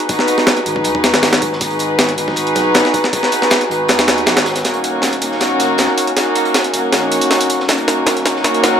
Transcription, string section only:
0.09 0.64 D#4 medium
0.09 0.64 F#4 medium
0.09 0.64 G#4 medium
0.09 0.64 B4 loud
0.66 1.59 D#4 medium
0.66 1.59 F#4 medium
0.66 1.59 G#4 medium
0.66 1.59 B4 medium
1.62 2.16 D#4 medium
1.62 2.16 F#4 medium
1.62 2.16 G#4 medium
1.62 2.16 B4 medium
2.18 3.11 D#4 medium
2.18 3.11 F#4 medium
2.18 3.11 G#4 medium
2.18 3.11 B4 loud
3.12 3.68 D#4 medium
3.12 3.68 F#4 medium
3.12 3.68 G#4 medium
3.12 3.68 B4 loud
3.69 4.62 D#4 medium
3.69 4.63 F#4 medium
3.69 4.63 G#4 medium
3.69 4.62 B4 medium
4.65 5.20 A#3 medium
4.65 5.20 C#4 medium
4.65 5.20 D#4 medium
4.65 5.20 F#4 medium
5.22 6.15 A#3 medium
5.22 6.15 C#4 medium
5.22 6.14 D#4 medium
5.22 6.15 F#4 loud
6.16 6.71 A#3 loud
6.16 6.71 C#4 medium
6.16 6.71 D#4 medium
6.16 6.71 F#4 loud
6.74 7.67 A#3 medium
6.74 7.67 C#4 medium
6.74 7.67 D#4 medium
6.74 7.67 F#4 loud
7.69 8.24 A#3 medium
7.69 8.24 C#4 medium
7.69 8.24 D#4 medium
7.69 8.24 F#4 medium
8.26 8.79 A#3 loud
8.26 8.79 C#4 medium
8.26 8.79 D#4 medium
8.26 8.79 F#4 loud

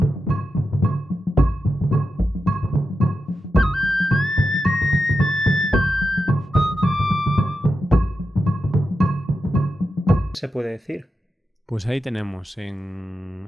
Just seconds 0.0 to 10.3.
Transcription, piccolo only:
3.57 3.64 G6 medium
3.63 3.75 D#6 medium
3.74 4.12 G6 medium
4.10 4.67 A6 medium
4.65 5.22 A#6 loud
5.20 5.75 A6 medium
5.74 6.28 G6 medium
6.54 6.75 D#6 medium
6.77 6.85 D#6 medium
6.83 7.65 D6 medium

